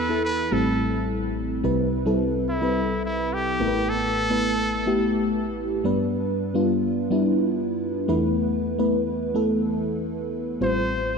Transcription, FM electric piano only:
Already playing: E2 E3 B3 E4 A4
0.09 B3 E4 A4
0.52 A1 A2 G3 A3 C4 E4 A4
1.63 C2 C3 G3 C4 E4 B4
2.06 G3 C4 E4 A4
2.61 G3 C4 E4 B4
3.60 A1 A2 A3 B3 E4 A#4
3.68 B4
4.30 A3 B3 E4 B4
4.86 A3 B3 E4 G4
5.84 G2 G3 B3 D4 B4
6.54 G3 B3 D4 F4
7.10 G3 B3 D4 E4
8.08 E2 E3 A3 B3 E4 B4
8.78 A3 B3 E4 B4
9.34 A3 B3 E4 A4
10.61 A1 A2 G3 C4 F4 C5

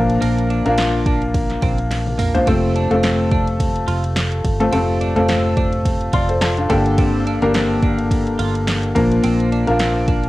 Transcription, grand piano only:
Already playing: A#2 F3 A#3 D4 F4 A#4
0.66 A#3 D4 F4 A#4
2.34 A#3 D4 F4 C5
2.47 C3 A3 C4 F4 A4
2.91 A3 C4 F4 A4
4.60 A3 C4 F4 A4
4.72 C3 A3 C4 F4 A4
5.16 A3 C4 F4 A4
6.13 D5 C6
6.29 A4 C5
6.42 F4 A4 A5
6.58 D4 F4
6.70 G2 D3 A#3 D4 G4 A4 G5
7.42 A#3 D4 G4 A#4
8.95 A#2 F3 A#3 D4 F4 A#4
9.67 A#3 D4 F4 A#4

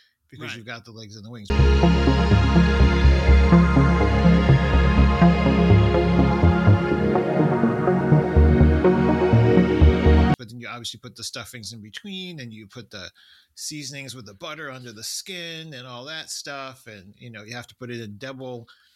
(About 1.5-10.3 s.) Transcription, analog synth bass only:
1.59 C#2
1.83 F3
2.07 C#3
2.31 G#2
2.55 F3
2.79 C#2
3.04 C#2
3.28 C#2
3.52 F3
3.76 C#3
4.00 G#2
4.24 F3
4.49 C#2
4.73 C#2
4.97 C#2
5.21 F3
5.46 C#3
5.70 G#2
5.94 F3
6.18 C#2
6.43 F2
6.67 G#2
6.91 D#2
7.15 F#3
7.39 D#3
7.63 A#2
7.87 F#3
8.12 D#2
8.36 D#2
8.60 D#2
8.84 F#3
9.09 D#3
9.33 A#2
9.57 F#3
9.81 D#2
10.05 D#2
10.30 D#2

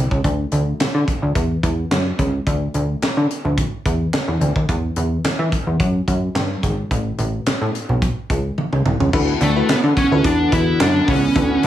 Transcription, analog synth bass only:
0.11 C#2
0.24 D2
0.52 D2
0.80 D3
0.94 D3
1.22 D2
1.35 E2
1.63 E2
1.91 F#2
2.19 C#2
2.47 D2
2.74 D2
3.02 D3
3.17 D3
3.45 D2
3.86 E2
4.28 E2
4.41 D2
4.56 D#2
4.69 E2
4.96 E2
5.24 E3
5.39 E3
5.67 E2
5.80 F#2
6.08 F#2
6.35 G2
6.63 G#1
6.91 A1
7.18 A1
7.46 A2
7.61 A2
7.89 B1
8.30 C#2
8.72 C#2
8.85 C2
9.00 C#2
9.13 D2
9.41 D2
9.69 D3
9.83 D3
10.12 D2
10.25 E2
10.52 E2
10.80 F#2
11.08 C#2
11.36 D2

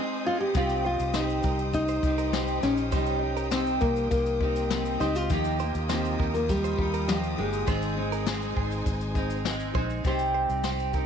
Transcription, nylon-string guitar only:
0.26 F4
0.40 G4
0.57 F4
0.86 F4
1.15 D#4
1.74 D#4
2.63 C#4
3.52 C4
3.81 A#3
4.11 A#3
5.00 D#4
5.16 F4
5.30 D#4
5.89 C4
6.34 A#3
6.50 G3
7.08 G3
7.38 G#3
10.07 C5

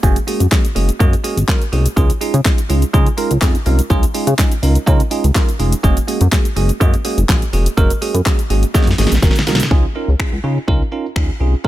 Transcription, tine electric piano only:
0.03 G#3 A#3 C#4 F#4 G#4
0.27 G#3 A#3 C#4 F#4 G#4
0.51 G#3 A#3 C#4 F#4 G#4
0.75 G#3 A#3 C#4 F#4 G#4
1.00 G#3 A#3 C#4 F#4 G#4
1.24 G#3 A#3 C#4 F#4 G#4
1.48 G#3 A#3 C#4 F#4 A#4
1.72 G#3 A#3 C#4 F#4 G#4
1.96 G#3 C#4 D#4 F4 G#4
2.21 G#3 C#4 D#4 F4 G#4
2.45 G#3 C#4 D#4 F4 G#4
2.69 G#3 C#4 D#4 F4 G#4
2.93 G#3 C#4 D#4 F4 G#4
3.17 G#3 C#4 D#4 F4 A#4
3.41 G#3 C#4 D#4 F4 G#4
3.66 G#3 C#4 D#4 F4 A#4
3.90 G#3 C#4 D#4 F4 G#4
4.14 G#3 C#4 D#4 F4 G#4
4.38 G#3 C#4 D#4 F4 G#4
4.62 G#3 C#4 D#4 F4 A#4
4.86 G#3 C#4 D#4 F4 A#4
5.11 G#3 C#4 D#4 F4 G#4
5.35 G#3 C#4 D#4 F4 A#4
5.59 G#3 C#4 D#4 F4 G#4
5.83 G#3 A#3 C#4 F#4 G#4
6.07 G#3 A#3 C#4 F#4 G#4
6.32 G#3 A#3 C#4 F#4 G#4
6.56 G#3 A#3 C#4 F#4 G#4
6.80 G#3 A#3 C#4 F#4 G#4
7.04 G#3 A#3 C#4 F#4 G#4
7.29 G#3 A#3 C#4 F#4 G#4
7.53 G#3 A#3 C#4 F#4 G#4
7.77 G#3 A#3 C#4 F#4 A#4
8.01 G#3 A#3 C#4 F#4 G#4
8.26 G#3 A#3 C#4 F#4 G#4
8.50 G#3 A#3 C#4 F#4 G#4
8.74 G#3 A#3 C#4 F#4 G#4
8.98 G#3 A#3 C#4 F#4 G#4
9.23 G#3 A#3 C#4 F#4 A#4
9.47 G#3 A#3 C#4 F#4 A#4
9.71 C#4 D#4 F4 G#4
9.95 C#4 D#4 F4 A#4
10.19 C#4 D#4 F4 G#4
10.44 C#4 D#4 F4 G#4
10.68 C#4 D#4 F4 A#4
10.92 C#4 D#4 F4 A#4
11.16 C#4 D#4 F4 G#4
11.40 C#4 D#4 F4 G#4
11.64 C#4

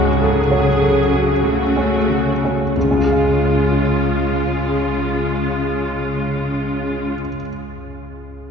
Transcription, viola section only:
Already playing: G#3 F#4
0.20 F#3 G#4
1.42 A3 F#4
2.76 G#3 F4

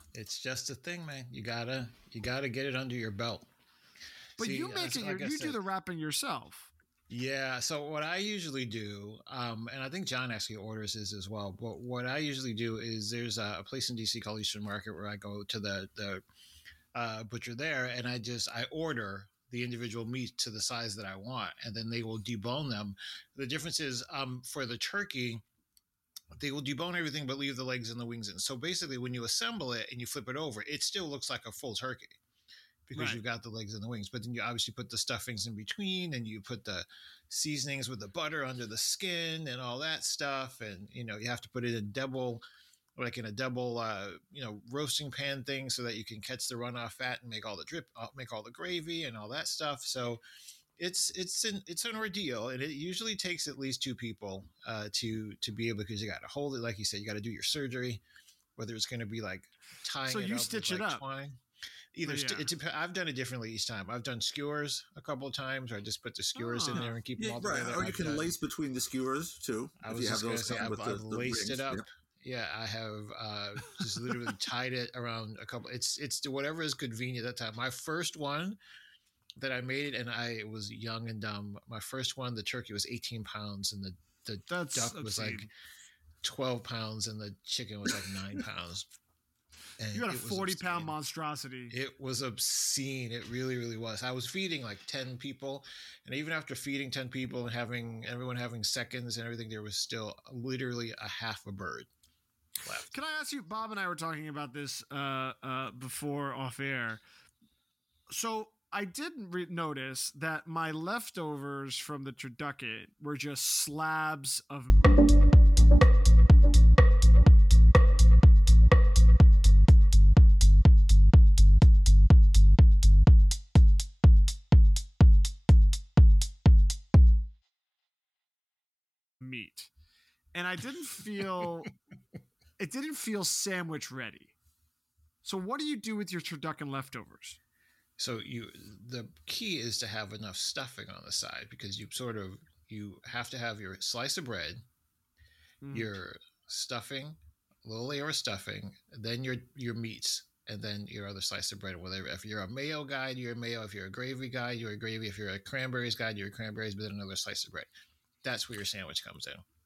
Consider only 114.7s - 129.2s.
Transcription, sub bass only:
115.09 G1
115.57 A1
116.05 A1
116.54 A1
117.02 A1
117.51 A1
117.99 A1
118.47 A1
118.96 A1
119.44 G1
119.93 G1
120.41 G1
120.89 G1
121.38 G1
121.86 G1
122.34 G1
122.83 G1

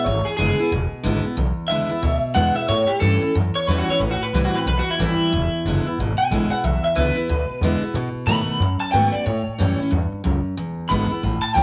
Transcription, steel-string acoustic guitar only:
0.06 E2
0.38 D3 G#3 B3 E4
0.60 B3 E4
0.72 B2
1.03 D3 G#3 B3 E4
1.24 B3 E4
1.37 E2
1.70 D3 G#3 B3 E4
1.90 B3 E4
2.03 B2
2.34 D3 G#3 B3 E4
2.55 B3 E4
2.68 A2
3.00 E3 G3 C#4 E4
3.22 C#4 E4
3.35 E2
3.69 E3 G3 C#4 E4
3.89 C#4 E4
4.01 A2
4.34 E3 G3 C4 E4
4.55 C4 E4
4.67 E2
4.99 E3 G3 C4 E4
5.32 E2
5.66 D3 G#3 B3 E4
5.86 B3 E4
6.00 B2
6.31 D3 G#3 B3 E4
6.51 B3 E4
6.64 E2
6.95 D3 G#3 B3 E4
7.16 B3 E4
7.29 B2
7.63 D3 G#3 B3 E4
7.82 B3 E4
7.95 B2
8.28 D#3 A3 B3 F#4
8.62 F#2
8.93 D#3 A3 B3 F#4
9.13 B3 F#4
9.26 A2
9.59 E3 G3 C#4 E4
9.80 C#4 E4
9.91 G2
10.24 F#2
10.57 E2
10.89 D3 G#3 B3 E4
11.11 B3 E4
11.23 A2
11.55 E3 G3 C#4 E4

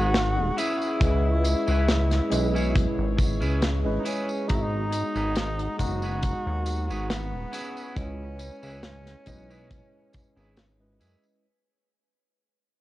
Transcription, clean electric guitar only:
Already playing: D#4 F#4 G#4 B4
0.57 C#4 E4 G#4 B4
1.44 muted clean electric guitar stroke
1.67 C#4 E4 G#4 B4
2.30 muted clean electric guitar stroke
2.54 C#4 E4 G#4 C#5
3.17 muted clean electric guitar stroke
3.40 C#4 E4 G#4 B4
4.04 C#4 E4 G#4 B4
4.91 muted clean electric guitar stroke
5.15 D#4 F#4 G#4 B4
5.78 muted clean electric guitar stroke
6.02 D#4 F#4 G#4 B4
6.65 muted clean electric guitar stroke
6.89 D#4 F#4 G#4 B4
7.52 C#4 E4 G#4 B4
8.39 muted clean electric guitar stroke
8.62 C#4 E4 G#4 B4
9.26 muted clean electric guitar stroke
9.50 C#4 E4 G#4 B4
10.13 muted clean electric guitar stroke
10.36 C#4 E4 G#4 B4
11.00 C#4 E4 G#4 B4

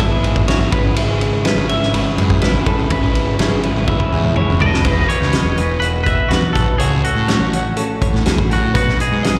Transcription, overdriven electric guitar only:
Already playing: G#2
0.00 E3 G#3 B3 E4
0.47 G#2 E3 G#3 B3 E4
0.71 G#2 C#3 G#3 C#4 E4
0.96 G#2 C#3 G#3 C#4 E4
1.44 C#3 G#3 C#4 E4
1.68 G#3 C#4 E4
1.94 C#3 G#3 C#4 E4
2.41 G#2 C#3 G#3 C#4 E4
2.65 G#3 C#4 E4
2.90 G#2 C#3 G#3 C#4 E4
3.38 C#3 G#3 C#4 E4
3.63 G#3 C#4 E4
3.88 C#3 G#3 C#4 E4
4.36 G#2 C#3 G#3 C#4 E4
4.61 G#3 C#4 E4

